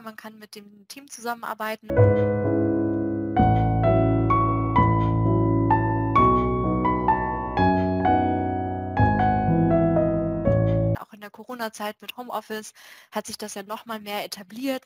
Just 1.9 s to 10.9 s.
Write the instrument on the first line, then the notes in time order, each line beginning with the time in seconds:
grand piano
Already playing: C#2 G#3 C#4 E4 B4 C#5 E5
1.97 G#2 B4
2.44 G#3 C#4 E4
3.36 A1 F#5
3.83 F#3 C#4 E4 E5
4.30 C#6
4.76 A1 B5
5.25 F#3 C#4 E4
5.70 A5
6.16 B1 C#6
6.64 F#3 B3 D#4
6.85 B5
7.08 A5
7.57 F#2 G#5
8.00 G#5
8.05 F#3 B3 D#4 F#5
8.97 G#1 G#5
9.19 F#5
9.47 E3 B3 E4
9.70 E5
9.96 D#5
10.45 A1 C#5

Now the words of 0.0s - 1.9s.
Man kann mit dem Team zusammenarbeiten.